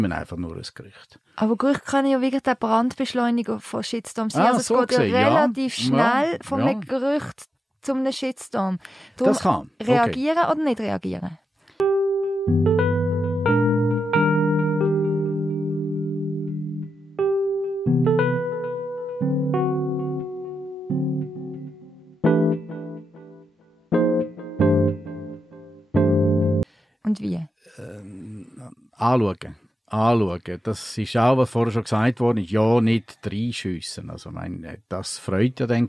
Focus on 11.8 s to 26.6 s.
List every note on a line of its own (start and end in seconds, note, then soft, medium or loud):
11.80 12.70 G4 medium
12.47 13.44 G2 medium
12.47 13.45 E3 medium
12.47 13.45 B3 medium
12.66 12.79 A4 medium
12.79 13.49 B4 medium
13.46 13.96 A#2 medium
13.46 13.96 G#3 soft
13.46 13.97 D4 medium
13.46 14.12 A#4 loud
14.13 16.81 D#3 medium
14.13 16.82 G3 soft
14.13 16.82 D4 medium
14.13 14.84 A#4 loud
14.81 16.47 G4 medium
17.19 18.04 G4 medium
17.86 18.34 C3 medium
17.86 18.35 E3 medium
17.86 18.35 B3 medium
18.07 18.20 A4 medium
18.19 19.59 B4 loud
19.21 20.18 D3 medium
19.21 20.19 F#3 soft
19.21 20.19 C4 medium
19.54 21.53 F#4 medium
20.90 21.20 D3 soft
20.90 21.21 F#3 soft
20.90 21.21 C4 medium
22.24 22.51 E3 medium
22.24 22.51 A3 medium
22.24 22.51 D4 medium
22.24 22.52 G4 medium
22.24 22.52 B4 medium
23.92 24.19 F3 medium
23.92 24.19 A#3 medium
23.92 24.20 D#4 medium
23.92 24.20 G#4 medium
23.92 24.20 C5 medium
24.59 24.86 G2 medium
24.59 24.86 E3 medium
24.59 24.87 A3 medium
24.59 24.87 D4 medium
24.59 24.87 G4 medium
24.59 24.87 C5 medium
25.94 26.63 G2 medium
25.94 26.63 E3 medium
25.94 26.63 A3 medium
25.94 26.63 D4 medium
25.94 26.63 G4 medium
25.94 26.63 C5 medium